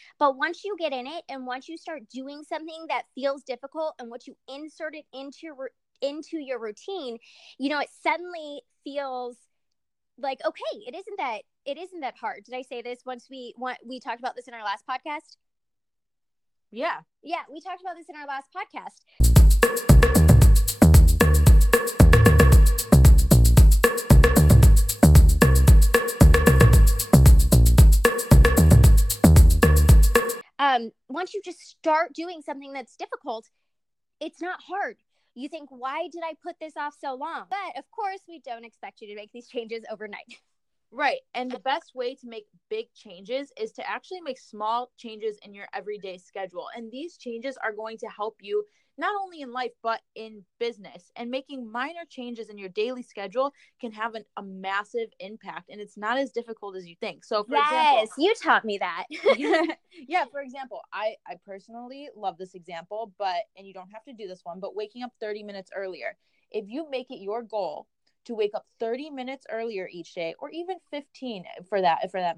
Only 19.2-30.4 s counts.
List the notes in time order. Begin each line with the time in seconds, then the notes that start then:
Already playing: A#1
19.24 shaker
19.36 kick, shaker
19.50 shaker
19.63 cross-stick, shaker
19.77 shaker
19.89 C2, kick, shaker
20.03 cross-stick, shaker
20.15 D#2, shaker
20.29 C2, mid tom, shaker
20.42 kick, shaker
20.56 shaker
20.68 shaker
20.82 D#2, shaker
20.94 kick, shaker
21.08 shaker
21.21 D2, cross-stick, shaker
21.34 shaker
21.47 kick, shaker
21.61 shaker
21.73 cross-stick, shaker
21.87 shaker
22.00 D#2, kick, shaker
22.13 cross-stick, mid tom, shaker
22.26 D2, cross-stick, shaker
22.39 C2, cross-stick, shaker
22.52 kick, shaker
22.66 shaker
22.79 shaker
22.92 C2, shaker
23.05 kick, shaker
23.18 shaker
23.31 A#1, shaker
23.45 shaker
23.57 kick, shaker
23.72 shaker
23.84 cross-stick, shaker
23.98 shaker
24.10 C2, kick, shaker
24.24 cross-stick, shaker
24.36 D2, shaker
24.50 C2, mid tom, shaker
24.63 kick, shaker
24.77 shaker
24.89 shaker
25.03 D2, shaker
25.15 kick, shaker
25.29 shaker
25.42 C2, cross-stick, shaker
25.55 shaker
25.68 kick, shaker
25.82 shaker
25.94 cross-stick, shaker
26.08 shaker
26.21 D2, kick, shaker
26.34 cross-stick, shaker
26.47 C2, cross-stick, shaker
26.60 A#1, cross-stick, mid tom, shaker
26.73 kick, shaker
26.87 shaker
27.00 shaker
27.13 C2, shaker
27.26 kick, shaker
27.40 shaker
27.52 A#1, shaker
27.66 shaker
27.78 kick, shaker
27.92 shaker
28.05 cross-stick, shaker
28.19 shaker
28.31 C2, kick, shaker
28.45 cross-stick, shaker
28.57 D#2, shaker
28.71 C2, mid tom, shaker
28.84 kick, shaker
28.98 shaker
29.10 shaker
29.24 D#2, shaker
29.36 kick, shaker
29.50 shaker
29.63 D2, cross-stick, shaker
29.76 shaker
29.89 kick, shaker
30.03 shaker
30.15 cross-stick, shaker
30.29 shaker